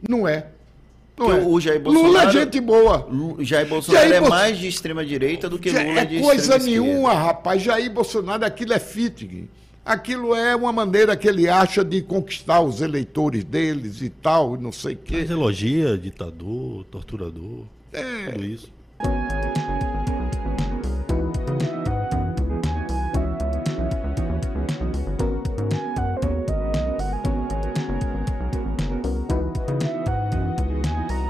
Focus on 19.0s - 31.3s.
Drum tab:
HH |x-xxx-x-x-x-x-o-|x-xxx-x-x-x-x-o-|x-xxx-x-x-x-x-o-|x-xxx-x-x-x-x-o-|
SD |----o-------o---|----o-------o---|----o-------o---|----o-------o---|
BD |o-----o-o-o-----|o-o---o-o-o-----|o-----o-o-o-----|o-o---o-o-o-----|

HH |x-xxx-x-x-x-x-o-|x-xxx-x-x-x-x-o-|
SD |----o-------o---|----o-------o---|
BD |o-----o-o-o-----|o-o---o-o-o-----|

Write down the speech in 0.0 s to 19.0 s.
Não é. Não é. O Jair Bolsonaro, Lula é gente boa. Jair Bolsonaro Jair é mais de extrema direita do que Lula é de coisa nenhuma, rapaz. Jair Bolsonaro, aquilo é fitting. Aquilo é uma maneira que ele acha de conquistar os eleitores deles e tal, não sei o quê. Mas elogia ditador, torturador, é, tudo isso.